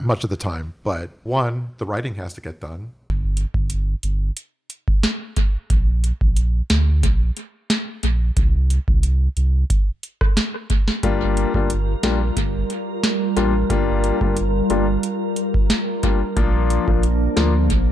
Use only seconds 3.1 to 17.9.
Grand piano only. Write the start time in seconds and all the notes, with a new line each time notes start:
11.03 G3 A#3 D4 F4
11.54 G3 A#3 D4 F4
12.03 G3 A#3 D4 F4
13.36 G3 A#3 D4 F4
13.70 G3 A#3 D4 F4
14.21 G3 A#3 D4 F4
14.70 G3 A#3 D4 F4
16.03 G3 A#3 D4 F4
16.36 F3 A#3 D4 F4
16.87 F3 A#3 D4 F4
17.36 F3 A#3 D4 F4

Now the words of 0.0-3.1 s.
much of the time, but one, the writing has to get done.